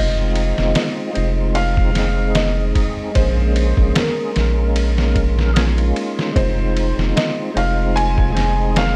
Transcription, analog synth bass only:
Already playing: F1
0.59 F1
1.17 F1
3.16 A#1
3.78 A#1
4.37 A#1
6.36 F1
6.98 F1
7.56 F1

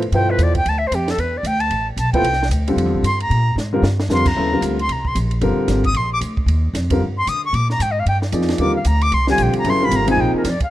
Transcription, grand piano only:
0.14 B2 F3 E4 A4 C5
2.14 F3 B3 E4 A4 C5
2.68 D3 G3 C4 F4 A4
3.73 D3 G3 C4 F4 A#4
4.11 D3 G3 C4 F4 A#4
4.36 C#3 F#3 B3 E4 A4
4.52 D3 G3 C4 F4 A#4
5.41 D3 G3 C4 F4 A#4
6.91 D3 G3 C4 F4 A#4
8.33 F3 A#3 D#4 G#4 D5
8.60 D3 G3 C4 F4 A#4
9.28 D3 G3 C4 F4 G4
9.65 C#3 F#3 B3 E4 A4
9.81 D3 G3 C4 F4 A#4
10.07 C3 F3 A#3 D#4 G#4

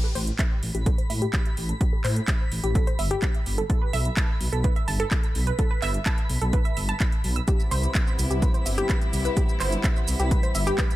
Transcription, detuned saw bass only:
0.15 A1
0.63 A1
0.75 A1
1.10 A2
1.57 A1
2.04 A2
2.52 A1
2.64 A1
2.99 G1
3.46 G1
3.93 B1
4.41 B1
4.53 B1
4.88 G1
5.35 B1
5.82 G1
6.30 B1
6.42 B1
6.77 G1
7.24 B1
7.71 C2
8.19 C2
8.31 C2
8.66 G1
9.13 C2
9.60 G1
10.08 C2
10.19 C2
10.55 G1

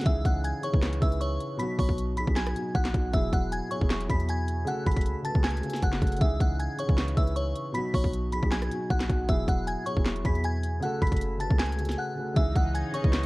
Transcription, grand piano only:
0.03 C#3 E3 D#4
0.08 G#4
0.61 C#3 E3 D#4
0.66 G#4
0.71 C#3 E3 D#4
0.76 B4
1.00 C#3 E3 D#4
1.04 B4
1.57 B2 F#3 D#4
1.62 F#4
2.15 B2 F#3 D#4
2.20 G#4
2.25 B2 F#3 D#4
2.30 G#4
2.53 B2 F#3 D#4
2.58 F#4
2.92 B2 F#3 D#4
2.97 F#4
3.11 B2 F#3 E4
3.16 G#4
3.69 B2 F#3 E4
3.74 G#4
3.79 B2 F#3 E4
3.84 G#4
4.07 B2 F#3 E4
4.12 G#4
4.65 C#3 A3 F#4
4.69 A4
5.23 C#3 A3 F#4
5.27 B4
5.33 C#3 A3 F#4
5.38 G#4
5.61 C#3 A3 F#4
5.66 A4
6.00 C#3 A3 F#4
6.04 A4
6.19 C#3 E3 D#4
6.24 G#4
6.76 C#3 E3 D#4
6.81 G#4
6.87 C#3 E3 D#4
6.91 B4
7.15 C#3 E3 D#4
7.20 B4
7.73 B2 F#3 D#4
7.77 F#4
8.31 B2 F#3 D#4
8.35 G#4
8.40 B2 F#3 D#4
8.45 G#4
8.69 B2 F#3 D#4
8.73 F#4
9.07 B2 F#3 D#4
9.12 F#4
9.27 B2 F#3 E4
9.31 G#4
9.84 B2 F#3 E4
9.89 G#4
9.94 B2 F#3 E4
9.99 G#4
10.23 B2 F#3 E4
10.28 G#4
10.80 C#3 A3 F#4
10.85 A4
11.38 C#3 A3 F#4
11.43 B4
11.48 C#3 A3 F#4
11.53 G#4
11.77 C#3 A3 F#4
11.81 A4
12.15 C#3 A3 F#4
12.20 A4
12.34 C#3 E3 D#4
12.39 G#4
12.92 C#3 E3 D#4
12.97 G#4
13.02 C#3 E3 D#4
13.07 B4

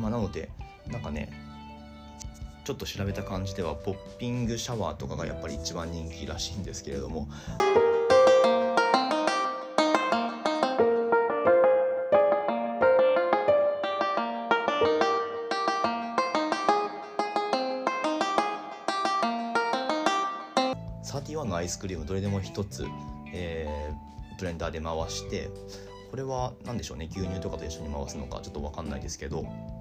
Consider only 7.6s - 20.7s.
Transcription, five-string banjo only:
7.60 G#4
8.10 G4
8.27 G4
8.44 A#3
8.77 A#4
8.94 C4
9.11 D#4
9.27 G4
9.78 D#4
9.95 C5
10.12 A#3
10.46 D#4
10.63 C4
10.78 A#3
11.12 A#4
11.30 D4
11.47 F4
11.64 G#4
12.14 G#4
12.32 G#4
12.48 A#3
12.82 A#4
12.99 D4
13.16 F4
13.33 G#4
13.84 G4
14.01 G4
14.17 A#3
14.51 A#4
14.68 D4
14.85 D#4
15.01 G4
15.51 G4
15.68 G4
15.84 A#3
16.18 C5
16.35 D#4
16.52 G4
16.69 G#4
17.19 G#4
17.36 G#4
17.53 C4
17.87 C5
18.04 D#4
18.21 G4
18.38 G#4
18.88 G4
19.05 G4
19.23 A#3
19.55 A#4
19.73 C4
19.89 D#4
20.06 G4
20.57 C4

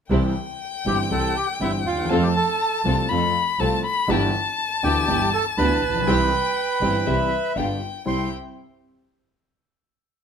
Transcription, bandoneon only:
0.87 G4 G5
1.11 A4 A5
1.36 G4 G5
1.61 E4 E5
1.86 F4 F5
2.22 G4 G5
2.36 A4 A5
4.83 G4 G5
5.33 A4 A5
5.58 B4 B5
8.07 C6

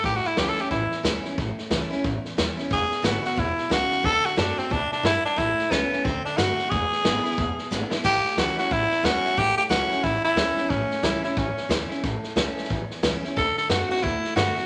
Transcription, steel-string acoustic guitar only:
0.04 A2
0.38 E3 G3 C#4 E4
0.57 C#4 E4
0.71 E2
1.03 E3 G3 C#4 E4
1.23 C#4 E4
1.38 A2
1.71 E3 G3 C#4 E4
1.90 C#4 E4
2.04 E2
2.37 E3 G3 C#4 E4
2.57 C#4 E4
2.70 E2
3.02 D3 G#3 B3 E4
3.22 B3 E4
3.36 B2
3.70 C#3
4.03 D3
4.36 D3 A3 C4 F#4
4.56 C4 F#4
4.70 C3
5.03 G2
5.36 A2
5.71 E3 G3 C#4 E4
5.91 C#4 E4
6.05 D3
6.37 D3 A3 C4 F#4
6.57 C4 F#4
6.71 E2
7.04 D3 G#3 B3 E4
7.23 B3 E4
7.37 B2
7.71 D3 G#3 B3 E4
7.90 B3 E4
8.04 A2
8.38 E3 G3 C#4 E4
8.57 C#4 E4
8.71 E2
9.03 E3 G3 C#4 E4
9.37 A2
9.69 E3 G3 C#4 E4
9.89 C#4 E4
10.03 E2
10.36 E3 G3 C#4 E4
10.56 C#4 E4
10.70 A2
11.03 E3 G3 C#4 E4
11.22 C#4 E4
11.69 E3 G3 C#4 E4
11.89 C#4 E4
12.04 A2
12.36 E3 G3 C#4 E4
12.70 E2
13.03 E3 G3 C#4 E4
13.22 C#4 E4
13.36 D3
13.69 D3 A3 C4 F#4
13.89 C4 F#4
14.02 A2
14.36 D3 A3 C4 F#4
14.55 C4 F#4

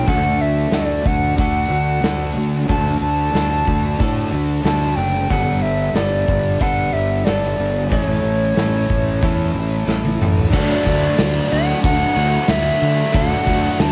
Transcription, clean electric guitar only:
Already playing: F#3
0.07 D3 D4 F#4 A4
0.72 D3 D4 F#4 A4
1.37 D3 D4 F#4 A4
2.02 D3 D4 F#4 A4
2.68 D3 D4 F#4 A4
3.33 D3 D4 F#4 A4
3.99 D3 D4 F#4 A4
4.64 D3 D4 F#4 A4
5.30 G3 B3 D4 A4
5.94 G3 B3 D4 A4
6.60 G3 B3 D4 A4
7.25 G3 B3 D4 A4
7.91 A2 A3 C#4 E4 A4
8.56 A3 C#4 E4 A4
9.21 A2 A3 C#4 E4 A4
9.86 A3 C#4 E4 A4
10.51 D3 D4 F#4 A4
13.12 D3 D4 F#4 A4

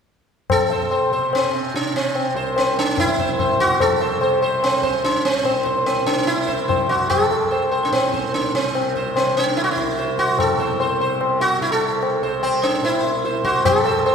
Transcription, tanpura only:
0.51 B2
1.10 C3
1.74 C3
2.34 C2
2.97 B2
3.58 C3
4.20 C3
4.82 C2
5.43 B2
6.05 C3
6.68 C3
7.29 C2
7.91 B2
8.53 C3
9.15 C3
9.76 C2
10.37 B2
11.00 C3
11.60 C3
12.21 C2
12.82 B2
13.43 C3
13.64 B2

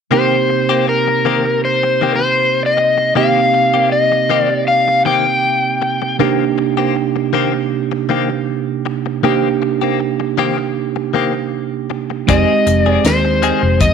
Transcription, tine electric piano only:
0.10 C3 A#3 C4 D#4 G4
3.15 C3 A#3 C4 D#4 G4
6.19 C3 A#3 D4 D#4 G4
9.23 C3 A#3 D4 D#4 G4
12.27 G#3 C4 D#4 G4

